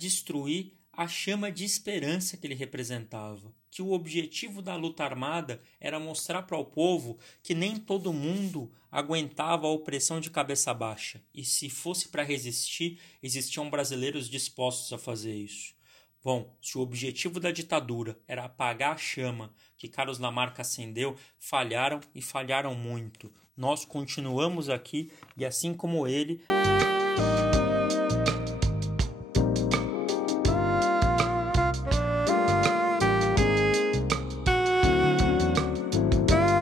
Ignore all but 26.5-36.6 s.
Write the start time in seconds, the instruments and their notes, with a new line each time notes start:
Already playing: grand piano G3 A#3 D4 F4, tenor saxophone G4
26.64 fingered electric bass G1, closed hi-hat
26.79 cross-stick, closed hi-hat
27.00 closed hi-hat
27.16 fingered electric bass A1, grand piano G3 A#3 D4 G4, tenor saxophone D#4, open hi-hat
27.37 cross-stick, closed hi-hat
27.52 fingered electric bass G#1, grand piano G3 A#3 C4 D#4, kick, closed hi-hat
27.90 closed hi-hat
28.10 fingered electric bass A#1, closed hi-hat
28.26 cross-stick, closed hi-hat
28.47 closed hi-hat
28.62 fingered electric bass G#1, kick, closed hi-hat
28.82 closed hi-hat
28.99 kick, closed hi-hat
29.20 muted fingered electric bass stroke
29.35 fingered electric bass A#1, grand piano G3 A#3 C4 D#4, kick, closed hi-hat
29.56 closed hi-hat
29.71 cross-stick, closed hi-hat
29.92 grand piano F4 G#4
30.08 grand piano D#4 G4, closed hi-hat
30.28 grand piano C4 D#4, closed hi-hat
30.44 fingered electric bass G1, grand piano G3 A#3 D4 F4, kick, closed hi-hat
30.48 tenor saxophone F4
30.82 closed hi-hat
31.02 fingered electric bass A#1, kick, closed hi-hat
31.18 cross-stick, closed hi-hat
31.54 fingered electric bass C2, tenor saxophone F4, kick, closed hi-hat
31.74 closed hi-hat
31.86 tenor saxophone C#4
31.91 fingered electric bass A#1, tenor saxophone D4, kick, closed hi-hat
32.26 grand piano G3 A3 D4 G4, tenor saxophone F4, closed hi-hat
32.34 grand piano A#3
32.48 fingered electric bass G1, cross-stick, closed hi-hat
32.63 cross-stick, closed hi-hat
33.00 fingered electric bass A1, grand piano G3 A#3 D4 F4, tenor saxophone G4, closed hi-hat
33.21 cross-stick, closed hi-hat
33.36 fingered electric bass G#1, grand piano G#3 A#3 C4 D4, tenor saxophone G#4, kick, closed hi-hat
33.45 grand piano D#4
33.57 closed hi-hat
33.74 closed hi-hat
33.93 fingered electric bass C2, closed hi-hat
34.10 cross-stick, closed hi-hat
34.30 closed hi-hat
34.46 fingered electric bass A#1, tenor saxophone F#4, kick, closed hi-hat
34.66 closed hi-hat
34.83 fingered electric bass D2, grand piano F#3 A3 C4 E4, kick, closed hi-hat
35.03 fingered electric bass D3
35.19 fingered electric bass D2, grand piano F#3 A3 C4 C#4, kick, closed hi-hat
35.28 grand piano D4
35.40 fingered electric bass E2, closed hi-hat
35.55 fingered electric bass D2, cross-stick, closed hi-hat
35.75 closed hi-hat
35.92 fingered electric bass G#1, grand piano F#3 A3 C4 E4, closed hi-hat
36.12 kick, closed hi-hat
36.28 fingered electric bass G1, grand piano G3 A#3 D4 F4, tenor saxophone F4, kick, closed hi-hat
36.48 closed hi-hat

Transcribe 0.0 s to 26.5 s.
destruir a chama de esperança que ele representava, que o objetivo da luta armada era mostrar para o povo que nem todo mundo aguentava a opressão de cabeça baixa, e se fosse para resistir, existiam brasileiros dispostos a fazer isso. Bom, se o objetivo da ditadura era apagar a chama que Carlos Lamarca acendeu, falharam e falharam muito. Nós continuamos aqui e, assim como ele,